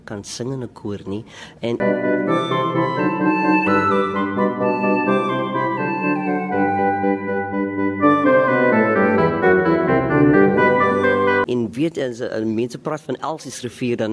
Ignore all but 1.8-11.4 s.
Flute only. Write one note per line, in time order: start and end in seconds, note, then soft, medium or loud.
1.80 2.05 D5 medium
2.28 2.53 D6 loud
2.51 2.75 C6 medium
2.76 3.01 B5 medium
2.99 3.21 A5 medium
3.23 3.69 A5 medium
3.67 3.93 E6 medium
3.91 4.14 D6 medium
4.15 4.21 C6 medium
4.38 4.44 B5 medium
4.60 5.06 A5 medium
5.07 5.31 D6 medium
5.29 5.53 C6 medium
5.54 5.70 B5 medium
5.71 5.79 B5 medium
5.77 6.17 A5 medium
6.16 6.29 G5 medium
6.27 6.52 F#5 medium
6.52 7.26 G5 medium
8.02 8.26 D6 medium
8.24 8.48 C6 medium
8.49 8.55 B5 medium
8.73 8.79 A5 medium
8.96 9.18 G5 medium
9.18 9.24 E5 medium
9.42 9.48 F#5 medium
9.64 9.87 E5 medium
9.88 9.94 C5 medium
10.11 10.35 D5 medium
10.34 10.59 G5 medium
10.57 10.81 B5 medium
10.80 11.05 D6 medium
11.04 11.29 C6 medium
11.27 11.44 B5 medium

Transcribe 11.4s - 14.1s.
en weet as uh, mense praat van Elsies rivier dan